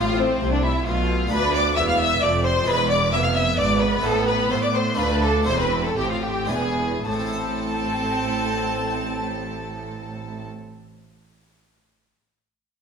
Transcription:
0.00 0.40 A1 loud
0.00 0.37 A2 medium
0.00 0.40 A2 medium
0.00 0.40 A3 medium
0.00 1.25 A3 medium
0.00 1.26 C4 medium
0.00 0.18 F4 loud
0.00 0.20 F4 loud
0.00 1.27 F4 medium
0.00 0.17 F5 loud
0.17 0.52 C4 loud
0.17 0.51 C4 medium
0.17 0.52 C5 loud
0.40 0.85 C2 medium
0.40 0.85 C3 medium
0.40 0.82 C3 medium
0.40 0.85 A3 medium
0.51 0.63 D4 medium
0.51 0.65 D4 medium
0.51 0.63 D5 medium
0.62 0.86 E4 medium
0.62 0.85 E4 medium
0.62 0.85 E5 loud
0.85 1.30 B1 medium
0.85 1.30 B2 loud
0.85 1.27 B2 medium
0.85 1.30 A3 medium
0.85 1.31 F4 medium
0.85 1.30 F4 loud
0.85 1.30 F5 loud
1.27 2.61 B3 medium
1.27 2.62 D4 medium
1.27 2.63 F4 medium
1.31 1.73 D2 medium
1.31 1.74 D2 medium
1.31 1.74 D4 medium
1.31 1.53 B4 loud
1.31 1.56 B4 loud
1.31 1.54 B5 loud
1.53 1.61 D5 loud
1.53 1.76 D5 loud
1.53 1.76 D6 loud
1.76 2.22 E1 medium
1.76 2.22 E2 medium
1.76 2.18 E2 medium
1.76 2.22 B3 medium
1.76 1.81 E5 loud
1.76 1.88 E5 medium
1.76 1.88 E6 loud
1.87 1.99 F5 loud
1.87 1.99 F5 medium
1.87 1.99 F6 loud
1.99 2.22 E5 loud
1.99 2.24 E5 loud
1.99 2.22 E6 loud
2.21 2.67 F1 medium
2.21 2.64 F2 medium
2.21 2.67 F2 loud
2.21 2.68 A3 medium
2.21 2.45 D5 loud
2.21 2.46 D5 loud
2.21 2.30 D6 loud
2.44 2.67 C5 loud
2.44 2.69 C5 loud
2.44 2.67 C6 loud
2.63 3.09 G#3 medium
2.63 3.99 D4 medium
2.63 4.00 E4 medium
2.63 2.90 B4 loud
2.68 3.12 E1 loud
2.68 3.09 E2 medium
2.68 3.12 E2 medium
2.68 3.12 G#3 medium
2.68 2.90 B4 loud
2.68 2.90 B5 loud
2.89 2.97 D5 loud
2.89 3.12 D5 medium
2.89 3.12 D6 loud
3.12 3.58 F1 medium
3.12 3.58 F2 medium
3.12 3.54 F2 medium
3.12 4.99 B3 loud
3.12 3.25 E5 loud
3.12 3.18 E5 loud
3.12 3.24 E6 loud
3.24 3.35 F5 loud
3.24 3.29 F5 medium
3.24 3.36 F6 loud
3.35 3.43 E5 medium
3.35 3.59 E5 loud
3.35 3.58 E6 loud
3.57 4.03 G#1 loud
3.57 4.03 G#2 medium
3.57 4.00 G#2 medium
3.57 3.82 D5 loud
3.57 3.81 D5 medium
3.57 3.80 D6 loud
3.80 4.05 B4 medium
3.80 4.04 B4 medium
3.80 4.04 B5 loud
4.00 4.50 A3 medium
4.00 4.94 C4 medium
4.00 4.95 E4 medium
4.04 4.50 A1 loud
4.04 4.47 A2 medium
4.04 4.50 A2 medium
4.04 4.26 A4 loud
4.04 4.27 A4 loud
4.04 4.27 A5 loud
4.27 4.35 B4 loud
4.27 4.50 B4 loud
4.27 4.50 B5 loud
4.50 4.99 A2 medium
4.50 4.98 A3 medium
4.50 4.93 A3 medium
4.50 4.61 C5 medium
4.50 4.63 C5 loud
4.50 4.63 C6 loud
4.62 4.67 D5 medium
4.62 4.75 D6 loud
4.74 4.99 C5 loud
4.74 4.82 C5 medium
4.74 4.99 C6 loud
4.94 5.42 A3 medium
4.94 5.44 D4 medium
4.94 5.45 F4 medium
4.94 5.21 B4 loud
4.94 5.22 B4 loud
4.98 5.46 D2 medium
4.98 5.43 D2 medium
4.98 5.46 D2 medium
4.98 5.47 D4 medium
4.98 5.23 B5 loud
5.22 5.46 A4 medium
5.22 5.47 A4 loud
5.22 5.47 A5 loud
5.43 6.44 A3 medium
5.43 6.45 C4 medium
5.43 6.46 E4 medium
5.43 5.59 C5 loud
5.43 5.58 C5 loud
5.47 5.96 E1 medium
5.47 5.96 E2 medium
5.47 5.93 E2 medium
5.47 5.96 C4 medium
5.47 5.59 C6 loud
5.59 5.84 B4 medium
5.59 5.83 B4 medium
5.59 5.85 B5 loud
5.84 5.98 A4 medium
5.84 5.97 A4 medium
5.84 5.97 A5 loud
5.96 6.48 A1 medium
5.96 6.48 A2 medium
5.96 6.46 A2 medium
5.96 6.49 C4 medium
5.96 6.09 G4 loud
5.96 6.12 G4 medium
5.96 6.10 G5 loud
6.09 6.22 F4 medium
6.09 6.25 F4 medium
6.09 6.23 F5 loud
6.22 6.49 G4 medium
6.22 6.49 G5 loud
6.45 7.01 B3 medium
6.45 7.02 D4 medium
6.45 7.03 E4 medium
6.45 7.04 G#4 medium
6.49 7.05 E1 medium
6.49 7.05 E2 medium
6.49 7.01 E2 medium
6.49 6.81 B3 medium
6.49 7.04 G#4 medium
6.49 7.05 G#5 loud
7.04 10.44 A1 medium
7.04 10.44 A2 medium
7.04 10.44 C4 loud
7.04 10.44 A4 medium
7.04 10.44 A5 medium
7.04 10.45 A5 medium
7.12 10.51 A3 medium
7.19 10.58 C4 medium
7.26 10.65 E4 medium
7.33 10.72 C5 medium

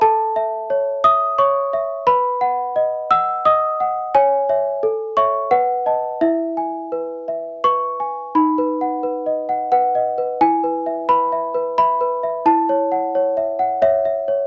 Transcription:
0.01 2.03 A4 medium
0.01 1.04 A5 medium
0.36 0.91 E5 medium
0.70 1.25 C#5 medium
1.04 1.59 E5 medium
1.04 1.38 D#6 loud
1.38 1.94 C#5 medium
1.38 2.07 C#6 medium
1.73 2.07 E5 medium
2.07 4.09 B4 medium
2.07 3.10 B5 medium
2.41 2.96 F#5 medium
2.76 3.31 D#5 medium
3.11 3.65 F#5 medium
3.11 3.45 E6 loud
3.45 4.00 D#5 medium
3.45 4.14 D#6 medium
3.80 4.14 F#5 medium
4.15 4.48 C#5 medium
4.15 5.18 G#5 loud
4.49 4.80 C#5 soft
4.49 4.80 E5 medium
4.83 5.50 A4 medium
5.17 5.48 C#5 soft
5.17 5.48 E5 medium
5.17 5.52 C#6 medium
5.51 6.19 B4 medium
5.51 6.21 F#5 medium
5.86 6.18 D#5 soft
5.86 6.18 A5 soft
6.21 8.30 E4 medium
6.21 7.27 E5 medium
6.57 7.14 G#5 soft
6.92 7.49 B4 soft
7.28 7.85 E5 soft
7.64 8.20 B4 soft
7.64 8.34 C#6 medium
8.00 8.35 G#5 soft
8.35 10.37 D#4 medium
8.35 9.73 B5 medium
8.58 8.95 B4 medium
8.81 9.18 F#5 soft
9.03 9.40 B4 soft
9.26 9.63 D#5 soft
9.49 9.71 F#5 soft
9.72 10.09 B4 soft
9.72 10.40 F#5 medium
9.95 10.32 D#5 soft
10.18 10.41 B4 soft
10.41 12.42 E4 medium
10.41 11.09 G#5 medium
10.64 11.00 B4 soft
10.86 11.23 E5 soft
11.09 11.46 B4 soft
11.09 11.77 B5 medium
11.32 11.69 E5 soft
11.54 11.91 B4 soft
11.78 12.15 E5 soft
11.78 12.46 B5 medium
12.01 12.37 B4 soft
12.23 12.46 E5 soft
12.46 14.46 E4 medium
12.46 13.83 A5 medium
12.69 13.06 C#5 medium
12.92 13.28 F#5 soft
13.15 13.51 C#5 medium
13.37 13.74 E5 soft
13.59 13.96 F#5 medium
13.82 14.19 C#5 medium
13.82 14.04 E5 medium
14.05 14.42 E5 soft
14.28 14.46 C#5 soft

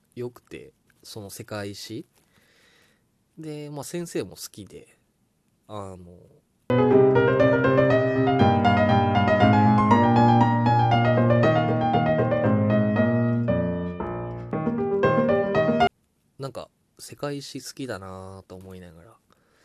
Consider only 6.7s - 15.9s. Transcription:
6.70 6.90 B2 soft
6.70 6.87 G3 soft
6.70 6.87 D4 soft
6.78 6.91 G#4 medium
6.91 7.14 C3 medium
6.91 8.36 G3 soft
6.91 8.36 D#4 soft
6.91 7.06 G4 medium
7.15 7.39 C3 medium
7.15 7.28 A#4 medium
7.28 7.40 C5 medium
7.40 7.63 C3 medium
7.40 7.52 D5 medium
7.52 7.65 A#4 medium
7.64 7.89 C3 medium
7.64 7.77 C5 medium
7.77 7.90 D5 medium
7.90 8.14 C3 medium
7.90 8.28 D#5 medium
8.15 8.39 C3 medium
8.27 8.40 F5 medium
8.39 8.64 G2 medium
8.39 9.37 A#3 soft
8.39 9.37 D#4 soft
8.39 8.55 G5 medium
8.65 8.88 G2 medium
8.65 8.77 F5 medium
8.77 8.90 D#5 medium
8.89 9.14 G2 medium
8.89 9.15 G5 medium
9.15 9.40 G2 medium
9.15 9.28 F5 medium
9.28 9.41 D#5 medium
9.40 9.65 G#2 medium
9.40 9.88 C4 soft
9.40 9.88 D#4 soft
9.40 9.53 F5 medium
9.53 9.78 G#5 medium
9.66 9.91 G#2 medium
9.78 9.91 C6 medium
9.91 10.15 A#2 medium
9.91 11.39 A#3 soft
9.91 11.39 D4 soft
9.91 10.04 A#5 medium
10.03 10.16 G5 medium
10.16 10.40 A#2 soft
10.16 10.29 G#5 medium
10.28 10.41 G5 medium
10.41 10.65 A#2 medium
10.41 10.66 A#5 medium
10.66 10.90 A#2 soft
10.66 10.79 G#5 medium
10.79 10.92 G5 medium
10.91 11.16 A#2 soft
10.91 11.04 F5 medium
11.05 11.17 D#5 medium
11.17 11.42 A#2 soft
11.17 11.30 C5 medium
11.30 11.43 D5 medium
11.43 11.67 D#3 medium
11.43 12.41 A#3 soft
11.43 12.41 D#4 soft
11.43 11.56 D#5 medium
11.55 11.71 F5 medium
11.69 11.93 D#3 soft
11.81 11.94 G5 medium
11.93 12.18 D#3 soft
11.93 12.06 F5 medium
12.06 12.19 D#5 medium
12.18 12.44 D#3 soft
12.18 12.31 C5 soft
12.31 12.44 D5 medium
12.44 12.69 G#2 soft
12.44 12.93 C4 soft
12.44 12.93 D#4 soft
12.44 12.70 C5 medium
12.70 12.96 G#2 soft
12.70 12.94 D#5 medium
12.96 13.33 A#2 soft
12.96 13.39 A#3 soft
12.96 13.38 A#4 soft
12.96 13.28 D#5 medium
13.48 13.85 F2 soft
13.48 14.26 D5 medium
14.00 14.37 A#1 soft
14.53 14.65 D#3 medium
14.66 14.79 A#3 soft
14.78 14.92 G4 soft
14.91 15.05 G3 soft
15.03 15.16 D#3 medium
15.03 15.19 C5 medium
15.17 15.30 A#3 soft
15.29 15.43 G4 soft
15.29 15.52 D5 medium
15.43 15.56 G3 soft
15.55 15.67 D#3 soft
15.55 15.80 D#5 medium
15.68 15.81 A#3 soft
15.80 15.87 G4 medium
15.80 15.87 F5 loud

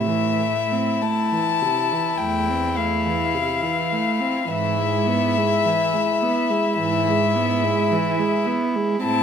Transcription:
0.00 0.82 A2 soft
0.00 4.47 E4 soft
0.00 1.03 E5 soft
0.08 0.41 E3 soft
0.40 0.74 A3 soft
0.72 1.04 C4 soft
1.01 1.34 A3 soft
1.01 2.19 A5 soft
1.33 1.64 E3 soft
1.62 1.94 C3 soft
1.93 2.21 E3 soft
2.18 3.16 E2 soft
2.18 2.78 G5 soft
2.22 2.51 A3 soft
2.49 2.79 C4 soft
2.77 3.08 A3 soft
2.77 4.50 F5 soft
3.06 3.36 E3 soft
3.35 3.64 C3 soft
3.63 3.94 E3 soft
3.93 4.22 A3 soft
4.21 4.48 C4 soft
4.48 5.46 G#2 soft
4.48 4.80 E3 soft
4.48 9.02 E4 soft
4.48 6.79 E5 medium
4.78 5.09 G#3 soft
5.07 5.39 B3 soft
5.38 5.67 G#3 soft
5.66 5.95 E3 soft
5.94 6.24 G#3 soft
6.22 6.52 B3 soft
6.50 6.79 G#3 soft
6.79 7.74 G#2 soft
6.79 7.10 E3 soft
6.79 8.46 E5 medium
7.08 7.37 G#3 soft
7.36 7.65 B3 soft
7.63 7.93 G#3 soft
7.91 8.21 E3 soft
8.19 8.48 G#3 soft
8.46 8.77 B3 soft
8.76 9.04 G#3 soft
9.04 9.22 A2 medium
9.04 9.22 C4 medium
9.04 9.22 E4 soft
9.04 9.22 A5 medium

